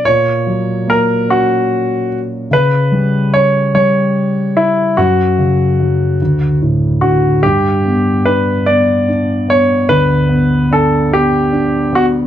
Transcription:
X:1
M:6/8
L:1/8
Q:3/8=49
K:F#phr
V:1 name="Grand piano"
c2 ^A F2 z | B2 c c2 E | F4 z F | [K:Glyd] G2 B d2 c |
B2 A G2 F |]
V:2 name="Grand piano" clef=bass
^A,, F, ^A, C3 | C, G, C G,3 | F,, C, F, D,, A,, D, | [K:Glyd] G,, B, D B, D B, |
D,, B, D B, D B, |]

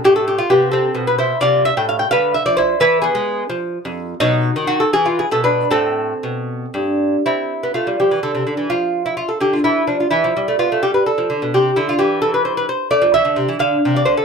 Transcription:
X:1
M:6/8
L:1/16
Q:3/8=85
K:Am
V:1 name="Lute"
G A G F [B,G]2 [CA]3 B [Ec]2 | [Fd]2 e g f g [Bf]2 e d [Ec]2 | [EB]2 [B,^G]4 z6 | [^F,^D]4 ^F A ^G =F G A [=DB]2 |
[CA]8- [CA]2 z2 | [K:C] E4 F2 G2 A4 | F3 E F A G F E2 D F | E4 F2 G B A4 |
G2 E F G2 A B c B c2 | [K:Am] d2 e4 f3 d c A |]
V:2 name="Lute" clef=bass
A,,4 C,4 B,,4 | C,3 A,,3 D,3 F,3 | E,3 ^G,3 F,3 F,,3 | B,,3 ^D,3 E,3 B,,3 |
A,,4 B,,4 G,,4 | [K:C] C3 B, A, G, F, E, D, C, D, E, | F,6 D,2 E,2 F,2 | E, F, G, A, B, A, G,3 F, D, B,, |
C,2 D,2 E,8 | [K:Am] A, F, E, D, C, E, D,2 C,2 D,2 |]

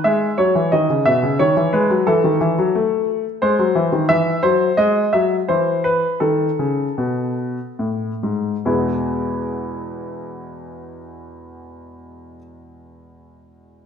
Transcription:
X:1
M:3/4
L:1/16
Q:1/4=81
K:E
V:1 name="Grand piano"
e2 c2 d2 e2 c2 B2 | A6 z2 =c4 | e2 =c2 d2 e2 c2 B2 | A6 z6 |
[E,,B,,G,B,E]12- | [E,,B,,G,B,E]12 |]
V:2 name="Grand piano" clef=bass
G,2 F, E, D, C, B,, C, D, E, G, F, | E, D, E, F, A,4 G, F, E, D, | E,2 F,2 G,2 F,2 E,4 | D,2 C,2 B,,4 A,,2 G,,2 |
z12 | z12 |]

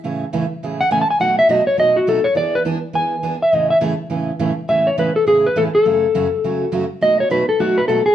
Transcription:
X:1
M:4/4
L:1/8
Q:"Swing" 1/4=206
K:A
V:1 name="Electric slide guitar"
z4 z f (3g a g | f e ^d c d F A c | d B z2 g3 e | ^d e z6 |
e c B A G B A A- | A6- A z | ^d c B A F B A G |]
V:2 name="Steel-string acoustic guitar"
[A,,C,E,A,CG] z [A,,C,E,A,CG] z [A,,C,E,A,CG] z [A,,C,E,A,CG] z | [B,,F,A,^DF] z [B,,F,A,DF] z [B,,F,A,DF] z [B,,F,A,DF] z | [E,B,DG] z [E,B,DG] z [E,B,DG] z [E,B,DG] z | [A,,C,E,A,CG] z [A,,C,E,A,CG] z [A,,C,E,A,CG] z [A,,C,E,A,CG] z |
[A,,C,E,A,CG] z [A,,C,E,A,CG] z [A,,C,E,A,CG] z [A,,C,E,A,CG] z | [F,,C,F,A,CF] z [F,,C,F,A,CF] z [F,,C,F,A,CF] z [F,,C,F,A,CF] z | [B,,F,A,^DF] z [B,,F,A,DF] z [B,,F,A,DF] z [B,,F,A,DF] z |]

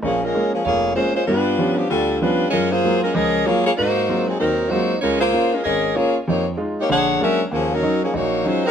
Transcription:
X:1
M:4/4
L:1/16
Q:"Swing" 1/4=192
K:Bbm
V:1 name="Saxophone section"
[F,B,DA]2 [A,DFB]4 [F,B,DA]2 [B,FAd]4 [A,DFc]2 [A,DFc]2 | [=G,=DF=B]6 [F,=B,D=G]2 [G,DF=A]4 [G,DFB]3 z | [A,DFB]2 [B,FAc]4 [A,DFB]2 [DABe]4 [B,FAd]2 [B,FAd]2 | [B,EGc]6 [G,CEA]2 [G,CEB]4 [B,EGc]3 z |
[A,DFB]2 [B,FAc]4 [A,DFB]2 [DABe]4 [B,FAd]2 z2 | [B,E=Gd]2 z4 [B,EGd]2 [=DA^c^f]4 [^C^FB=e]2 z2 | [F,B,DA]2 [G,DEB]4 [F,B,DA]2 [B,EGd]4 [A,DFc]2 [G,CEB]2 |]
V:2 name="Grand piano" clef=bass
B,,,4 [A,B,D]2 z2 F,,,4 [A,B,D]2 z2 | [=G,,=B,]4 [F,=G,B,^C]2 z2 =D,,4 [F,G,B,C]2 z2 | G,,4 [G,A,B,F]2 z2 [D,,F,]4 [G,A,B,F]2 z2 | A,,4 [G,A,B,CF]2 z2 [E,,E,]4 [G,A,B,CF]2 z2 |
D,,4 [B,DF]2 z2 A,,,4 [B,DF]2 z2 | [F,,F,]4 [A,EF]2 z2 [B,,,=D,]4 [^F,A,B,=D]2 z2 | E,,4 [G,DE]2 z2 B,,,4 [G,DE]2 z2 |]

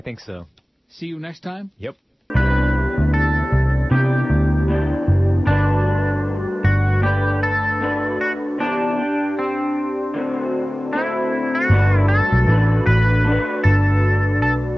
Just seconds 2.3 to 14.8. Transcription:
X:1
M:4/4
L:1/16
Q:"Swing 16ths" 1/4=77
K:G
V:1 name="Clean electric guitar"
B4 A4 G6 z2 | D6 F2 G2 A4 F2 | D4 C8 E3 F- | F2 A4 B4 A4 A2 |]
V:2 name="Clean electric guitar"
[C,E,B,DG]8 [E,B,DG]4 [E,B,DG]4 | [G,A,DFB]8 [A,DB]4 [A,DFB]4 | [C,E,B,DG]2 [DG]6 [D,A,CF]4 [D,A,CF]4 | [G,A,DFB]4 [A,DFB]4 [A,DFB]8 |]
V:3 name="Picked electric bass" clef=bass
C,,3 D,,3 C,,2 C,2 D,,4 F,,,2 | G,,,4- G,,, z G,,,8 z2 | z16 | G,,,3 B,,, A,,,2 A,,,3 z G,,,4 B,,,2 |]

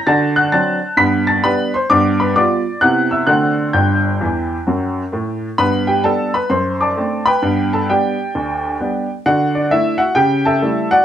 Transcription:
X:1
M:4/4
L:1/8
Q:"Swing" 1/4=131
K:G
V:1 name="Upright piano"
[aa'] [ff'] [aa']2 [bb'] [aa'] [Bb] [cc'] | [dd'] [Bb] [dd']2 [ff'] [ee'] [ff']2 | [gg']6- [gg'] z | [Bb] [Gg] [Aa] [Bb] [cc'] [dad']2 [Bgb]- |
[Bgb] [Aa] [Gdg]4- [Gdg] z | [Ff] [Dd] [Ee] [Ff] [Gg] [Aea]2 [Fdf] |]
V:2 name="Upright piano"
[D,F]2 [F,CD]2 [G,,B,]2 [G,B,D]2 | [G,,B,]2 [G,B,=F]2 [C,B,CE]2 [D,A,CD^F]2 | [G,,,G,,]2 [E,,E,]2 [F,,F,]2 [A,,A,]2 | [G,,B,]2 [G,B,D]2 F,,2 [A,CD]2 |
[G,,B,]2 [G,B,D]2 D,,2 [G,B,D]2 | D,2 [A,D]2 ^C,2 [G,A,E]2 |]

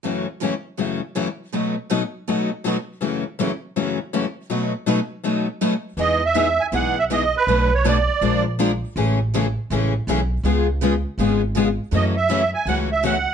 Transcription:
X:1
M:4/4
L:1/16
Q:"Swing" 1/4=161
K:F#dor
V:1 name="Accordion"
z16 | z16 | z16 | z16 |
d2 e4 g2 f2 e2 d2 B2- | B2 c2 =d6 z6 | z16 | z16 |
d2 e4 g2 f2 e2 f4 |]
V:2 name="Steel-string acoustic guitar"
[F,CEA]2 z2 [F,CEA] z3 [F,CEA]2 z2 [F,CEA] z3 | [B,,F,A,DFB]2 z2 [B,,F,A,DFB] z3 [B,,F,A,DFB]2 z2 [B,,F,A,DFB] z3 | [F,CEA]2 z2 [F,CEA] z3 [F,CEA]2 z2 [F,CEA] z3 | [B,,F,A,DFB]2 z2 [B,,F,A,DFB] z3 [B,,F,A,DFB]2 z2 [B,,F,A,DFB] z3 |
[E,G,B,DG]2 z2 [E,G,B,DG] z3 [E,G,B,DG]2 z2 [E,G,B,DG] z3 | [B,,F,A,=DFB]2 z2 [B,,F,A,DFB] z3 [^E,G,D^E^A]2 z2 [E,G,DEA] z3 | [E,G,CEA]2 z2 [E,G,CEA] z3 [E,G,CEA]2 z2 [E,G,CEA] z3 | [C,G,B,^EG]2 z2 [C,G,B,EG] z3 [C,G,B,EG]2 z2 [C,G,B,EG] z3 |
[F,CEA]2 z2 [F,CEA] z3 [F,CEA]2 z2 [F,CEA] z3 |]
V:3 name="Steel-string acoustic guitar"
[F,,C,E,A,CF]2 z2 [F,,C,E,A,CF] z3 [F,,C,E,A,CF]2 z2 [F,,C,E,A,CF] z3 | [B,,F,A,DF]2 z2 [B,,F,A,DF] z3 [B,,F,A,DF]2 z2 [B,,F,A,DF] z3 | [F,,C,E,A,CF]2 z2 [F,,C,E,A,CF] z3 [F,,C,E,A,CF]2 z2 [F,,C,E,A,CF] z3 | [B,,F,A,DF]2 z2 [B,,F,A,DF] z3 [B,,F,A,DF]2 z2 [B,,F,A,DF] z3 |
[E,B,DG]2 z2 [E,B,DG] z3 [E,B,DG]2 z2 [E,B,DG] z3 | [B,,F,A,=DF]2 z2 [B,,F,A,DF] z3 [^E,G,D^E^A]2 z2 [E,G,DEA] z3 | [C,E,A,CG]2 z2 [C,E,A,CG] z3 [C,E,A,CG]2 z2 [C,E,A,CG] z3 | [C,G,B,^EG]2 z2 [C,G,B,EG] z3 [C,G,B,EG]2 z2 [C,G,B,EG] z3 |
[C,E,A,CF]2 z2 [C,E,A,CF] z3 [C,E,A,CF]2 z2 [C,E,A,CF] z3 |]
V:4 name="Upright bass" clef=bass
z16 | z16 | z16 | z16 |
E,,8 B,,,8 | B,,,8 ^A,,,8 | A,,,8 A,,,4 B,,,4 | C,,8 G,,,8 |
F,,8 C,,8 |]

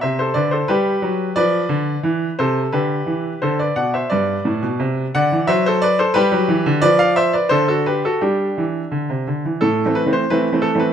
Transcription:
X:1
M:2/4
L:1/16
Q:1/4=88
K:G
V:1 name="Grand piano"
[ce] [Ac] [Bd] [Ac] [GB]4 | [Bd]6 [Ac]2 | [GB]4 [Ac] [Bd] [df] [ce] | [Bd]6 [df]2 |
[ce] [Ac] [Bd] [Ac] [GB]4 | [Bd] [d=f] [ce] [Bd] [Ac] [^FA] [GB] [FA] | [DG]4 z4 | [K:Am] A2 B c B2 A B |]
V:2 name="Grand piano" clef=bass
C,2 D,2 G,2 F,2 | =F,2 D,2 E,2 C,2 | D,2 E,2 D,2 B,,2 | G,,2 A,, B,, C,2 D, E, |
F,4 G, F, E, D, | =F,4 D,4 | G,2 E,2 D, C, D, E, | [K:Am] (3A,,2 [E,A,C]2 [E,A,C]2 (3[E,A,C]2 [E,A,C]2 [E,A,C]2 |]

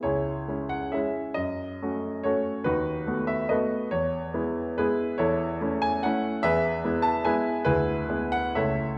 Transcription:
X:1
M:3/4
L:1/8
Q:1/4=141
K:E
V:1 name="Grand piano"
[EGc]3 f [Gce]2 | d4 [FAc]2 | [DFB]3 e [ABd]2 | c4 [EGB]2 |
[EAc]3 g f2 | [GBe]3 a [Beg]2 | [EGB]3 f [Ace]2 |]
V:2 name="Grand piano"
C,,2 [G,CE]2 [G,CE]2 | F,,2 [A,CF]2 [A,C]2 | D,,2 [A,B,F]2 [A,B,F]2 | E,,2 [G,B,E]2 [G,B,]2 |
E,,2 [A,CE]2 [A,CE]2 | E,,2 [G,B,E]2 [G,B,E]2 | =D,,2 [G,B,E]2 [C,,A,E]2 |]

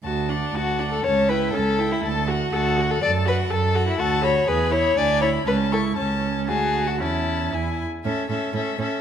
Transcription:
X:1
M:2/4
L:1/16
Q:1/4=121
K:D
V:1 name="Violin"
a2 f2 a2 f2 | a2 g2 a2 g2 | a2 f2 a2 f2 | a2 f2 a2 f2 |
[K:A] a2 b2 g2 b2 | g2 b2 a2 c'2 | a4 a4 | a4 g2 z2 |
e2 e2 e2 e2 |]
V:2 name="Violin"
z4 F3 A | c2 B2 A3 E | z4 F3 A | d2 B2 A3 E |
[K:A] F2 c2 B2 c2 | d2 c2 B2 A2 | z4 G3 F | E4 z4 |
A2 A2 A2 A2 |]
V:3 name="Viola"
F2 D2 F2 D2 | C2 E2 C2 E2 | A2 F2 A2 F2 | A2 F2 A2 F2 |
[K:A] A2 F2 G2 E2 | D2 E2 C2 E2 | C4 F4 | C4 E2 z2 |
C2 C2 C2 C2 |]
V:4 name="Cello" clef=bass
D,,4 D,,4 | C,,4 C,,4 | D,,4 D,,4 | F,,4 F,,4 |
[K:A] D,,4 E,,4 | D,,4 C,,4 | C,,4 D,,4 | E,,4 E,,2 z2 |
A,,2 A,,2 A,,2 A,,2 |]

